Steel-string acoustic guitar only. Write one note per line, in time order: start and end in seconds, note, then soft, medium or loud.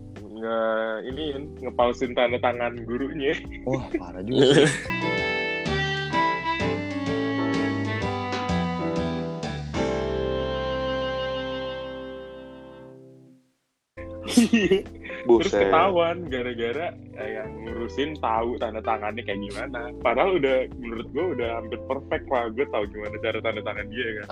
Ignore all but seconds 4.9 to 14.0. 5.18 5.40 G3 medium
5.18 5.41 B3 medium
5.18 5.41 E4 medium
5.18 5.41 G4 medium
5.65 5.77 G3 medium
5.65 5.77 B3 medium
5.65 5.77 E4 medium
5.65 5.78 G4 medium
6.12 6.34 C3 medium
6.12 6.35 E3 medium
6.12 6.35 G3 medium
6.12 6.35 C4 medium
6.12 6.35 E4 medium
6.12 6.35 A4 medium
6.59 6.71 C3 medium
6.59 6.71 E3 medium
6.59 6.71 G3 medium
6.59 6.72 C4 medium
6.59 6.72 E4 medium
6.59 6.72 A4 medium
7.06 7.29 E3 soft
7.06 7.29 G3 medium
7.06 7.29 C#4 medium
7.06 7.29 E4 medium
7.06 7.29 A4 medium
7.53 7.65 E3 medium
7.53 7.65 G3 medium
7.53 7.65 C#4 medium
7.53 7.65 E4 medium
7.53 7.66 A4 medium
8.01 8.23 G3 medium
8.01 8.24 B3 medium
8.01 8.24 E4 medium
8.01 8.24 G4 medium
8.48 8.60 G3 medium
8.48 8.60 B3 medium
8.48 8.61 E4 medium
8.48 8.61 G4 medium
8.97 9.18 G3 medium
8.97 9.19 B3 medium
8.97 9.19 E4 medium
8.97 9.19 G4 medium
9.43 9.55 G3 medium
9.43 9.55 B3 medium
9.43 9.55 E4 medium
9.43 9.55 G4 medium
9.74 13.24 C3 medium
9.74 13.25 E3 medium
9.74 13.26 G3 medium
9.74 13.26 C4 medium
9.74 13.27 E4 medium
9.74 13.28 A4 medium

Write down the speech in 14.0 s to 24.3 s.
terus Buset. ketahuan gara-gara eh, yang ngurusin tahu tanda tangannya kayak gimana. Padahal udah menurut gue udah hampir perfect lah. Gue tahu gimana cara tanda tangan dia kan.